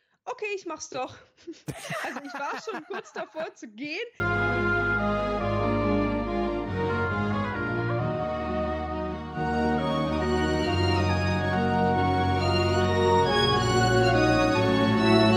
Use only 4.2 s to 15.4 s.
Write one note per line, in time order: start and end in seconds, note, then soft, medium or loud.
4.20 6.64 G#1 medium
4.20 5.40 G#2 medium
4.20 4.35 G#3 medium
4.20 4.35 F4 medium
4.20 4.98 F4 medium
4.20 4.98 G#4 soft
4.20 4.35 F5 soft
4.20 4.95 F5 medium
4.36 4.57 B3 medium
4.36 4.77 B3 soft
4.36 4.57 G#4 soft
4.36 4.58 G#5 soft
4.57 4.78 G#3 soft
4.57 4.79 F4 soft
4.57 5.19 F4 soft
4.57 4.79 F5 soft
4.77 4.99 B3 soft
4.77 5.43 B3 soft
4.77 5.00 G#4 soft
4.77 5.00 G#5 soft
4.98 5.18 G#3 soft
4.98 5.19 F4 soft
4.98 6.70 G#4 soft
4.98 5.40 G#4 medium
4.98 5.40 D#5 medium
4.98 5.19 F5 soft
5.19 5.41 B3 soft
5.19 5.82 F4 soft
5.19 5.41 G#4 medium
5.19 5.41 G#5 soft
5.39 6.70 G#2 medium
5.39 5.60 G#3 medium
5.39 5.61 F4 medium
5.39 5.83 F4 medium
5.39 6.65 D5 medium
5.39 5.61 G#5 soft
5.61 5.83 A#3 soft
5.61 6.03 A#3 medium
5.61 5.84 D4 soft
5.61 5.84 A#5 soft
5.82 6.04 G#3 soft
5.82 6.25 D4 medium
5.82 6.45 F4 soft
5.82 6.05 F4 soft
5.82 6.05 G#5 soft
6.04 6.26 A#3 medium
6.04 7.12 A#3 soft
6.04 6.26 D4 soft
6.04 6.26 A#5 soft
6.25 6.45 G#3 soft
6.25 6.67 F4 medium
6.25 6.46 F4 soft
6.25 6.88 A#4 soft
6.25 6.46 G#5 soft
6.46 6.68 A#3 soft
6.46 6.68 D4 soft
6.46 6.70 F4 soft
6.46 6.68 A#5 soft
6.67 7.11 F#1 medium
6.67 7.13 F#2 medium
6.67 6.88 F#3 soft
6.67 6.88 D#4 soft
6.67 7.10 A#4 medium
6.67 6.88 F#5 soft
6.89 7.11 A#3 soft
6.89 7.13 D#4 soft
6.89 7.33 F4 medium
6.89 7.11 F#4 soft
6.89 7.13 A#4 soft
6.89 7.11 A#5 soft
7.10 7.55 G#1 soft
7.10 7.57 G#2 soft
7.10 7.31 G#3 soft
7.10 7.32 F4 soft
7.10 7.54 G#4 soft
7.10 7.32 F5 soft
7.32 7.55 B3 soft
7.32 8.02 F4 soft
7.32 7.76 G#4 soft
7.32 7.55 G#4 soft
7.32 7.46 C#5 medium
7.32 7.55 G#5 soft
7.44 7.56 B4 soft
7.54 7.99 A#1 medium
7.54 8.02 A#2 soft
7.54 7.76 G#3 soft
7.54 7.76 D4 soft
7.54 8.00 F4 soft
7.54 7.91 A#4 medium
7.54 7.76 A#5 soft
7.77 8.00 A#3 soft
7.77 8.02 D4 soft
7.77 8.00 F4 soft
7.77 8.02 G#4 soft
7.77 8.00 G#5 soft
7.90 7.99 D5 medium
7.99 9.14 D#2 soft
7.99 9.34 D#3 soft
7.99 8.21 F#3 soft
7.99 8.21 D#4 soft
7.99 9.13 F#4 medium
7.99 8.20 D#5 soft
7.99 9.10 D#5 medium
8.22 8.45 A#3 soft
8.22 8.66 D#4 soft
8.22 8.46 F#4 soft
8.22 8.45 F#5 soft
8.44 8.68 F#3 soft
8.44 8.67 D#4 soft
8.44 9.12 F#4 soft
8.44 8.67 D#5 soft
8.67 8.90 A#3 soft
8.67 9.46 D#4 soft
8.67 8.90 F#4 soft
8.67 8.90 F#5 soft
8.90 9.11 F#3 soft
8.90 9.11 D#4 soft
8.90 9.67 A#4 soft
8.90 9.11 D#5 soft
9.12 9.35 A#3 soft
9.12 9.33 F#4 soft
9.12 9.57 F#4 soft
9.12 9.35 F#5 soft
9.34 10.62 D#2 medium
9.34 10.68 D#3 medium
9.34 11.93 F#3 medium
9.34 9.76 A#3 medium
9.34 11.93 D#4 medium
9.34 11.92 F#4 medium
9.34 11.92 A#4 medium
9.34 9.76 A#4 medium
9.34 9.80 F#5 medium
9.34 9.76 A#5 medium
9.47 10.87 D#4 soft
9.58 10.44 F#4 medium
9.68 10.33 A#4 soft
9.79 10.11 C#4 medium
9.79 10.12 C#5 medium
9.79 10.21 D#5 medium
9.79 10.22 D#5 soft
9.79 10.11 C#6 medium
9.90 10.10 F#5 soft
10.01 13.91 A#5 medium
10.11 10.22 D#4 soft
10.11 10.22 D#5 medium
10.11 11.30 F#5 soft
10.11 10.23 D#6 medium
10.21 10.65 F#4 medium
10.21 11.20 D#5 soft
10.21 10.66 F#5 medium
10.21 11.11 A#5 medium
10.21 10.65 F#6 medium
10.34 11.09 A#4 soft
10.45 10.98 F#4 soft
10.56 10.76 A#3 soft
10.65 13.23 F#1 medium
10.65 11.95 F#2 medium
10.65 13.23 F#2 medium
10.65 10.98 F4 medium
10.65 10.99 F5 medium
10.65 10.99 F6 medium
10.77 12.17 A#3 soft
10.88 11.74 D#4 medium
10.98 11.41 D#4 medium
10.98 11.64 F#4 soft
10.98 11.43 D#5 medium
10.98 11.42 D#6 medium
11.10 11.52 A#4 medium
11.10 11.52 G#5 medium
11.21 11.41 D#5 soft
11.32 12.61 F#5 soft
11.41 11.53 C#4 medium
11.41 11.53 C#5 medium
11.41 11.98 D#5 soft
11.41 11.53 C#6 medium
11.52 11.95 A#3 medium
11.52 11.96 A#4 medium
11.52 12.49 A#4 medium
11.52 12.38 F#5 medium
11.52 11.96 A#5 medium
11.65 12.28 F#4 soft
11.75 11.99 D#4 soft
11.86 12.06 F#3 soft
11.95 13.29 F#2 medium
11.95 14.52 F#3 medium
11.95 12.40 C#4 medium
11.95 14.52 F#4 medium
11.95 13.23 A#4 medium
11.95 12.40 C#5 medium
11.95 12.38 C#6 medium
12.07 13.05 F#3 medium
12.18 12.39 A#3 medium
12.29 12.83 F#4 soft
12.39 12.94 A#3 soft
12.39 12.73 F4 medium
12.39 13.29 D#5 medium
12.39 12.72 F5 medium
12.39 12.72 F6 medium
12.51 12.72 A#4 medium
12.62 13.90 F#5 medium
12.72 12.77 F#4 medium
12.72 14.58 A#4 medium
12.72 12.84 F#5 medium
12.72 12.84 F#6 medium
12.83 13.58 F#4 medium
12.83 13.26 A#4 medium
12.83 13.27 A#5 medium
12.83 13.27 A#6 medium
12.95 14.44 A#3 medium
13.06 13.37 F#3 medium
13.17 13.29 C#3 soft
13.26 14.53 A#1 medium
13.26 14.54 A#2 medium
13.26 14.58 A#2 medium
13.26 13.59 G#4 medium
13.26 13.70 C#5 medium
13.26 15.36 C#5 medium
13.26 13.59 G#5 medium
13.26 13.59 G#6 loud
13.38 14.33 F#3 medium
13.48 13.68 C#4 medium
13.59 14.02 F#4 medium
13.59 14.11 F#4 medium
13.59 14.03 F#5 medium
13.59 14.02 F#6 loud
13.70 14.22 C#4 medium
13.70 14.54 F#5 medium
13.80 14.01 C#5 medium
13.91 15.19 F#5 medium
14.02 14.13 F4 medium
14.02 15.09 C#5 medium
14.02 14.13 F5 medium
14.02 14.08 F6 medium
14.12 14.55 D#4 medium
14.12 14.87 F#4 medium
14.12 14.56 D#5 medium
14.12 14.56 D#6 medium
14.23 14.76 C#4 medium
14.35 14.65 F#3 medium
14.45 14.58 A#3 soft
14.55 15.36 A1 medium
14.55 15.36 A2 medium
14.55 15.36 F#3 medium
14.55 14.99 C#4 medium
14.55 15.36 F#4 medium
14.55 14.99 C#5 medium
14.55 15.36 A5 medium
14.55 14.99 C#6 medium
14.67 15.36 F#3 medium
14.78 14.98 C#4 medium
14.88 15.36 F#4 medium
14.99 15.36 C#4 medium
14.99 15.31 E4 medium
14.99 15.31 E5 loud
14.99 15.31 E6 medium
15.10 15.30 C#5 medium
15.20 15.36 F#5 medium
15.31 15.36 F#4 medium
15.31 15.36 C#5 medium
15.31 15.36 F#5 medium
15.31 15.36 F#6 medium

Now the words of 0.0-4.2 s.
okay, ich mach's doch. also ich war schon kurz davor zu gehen,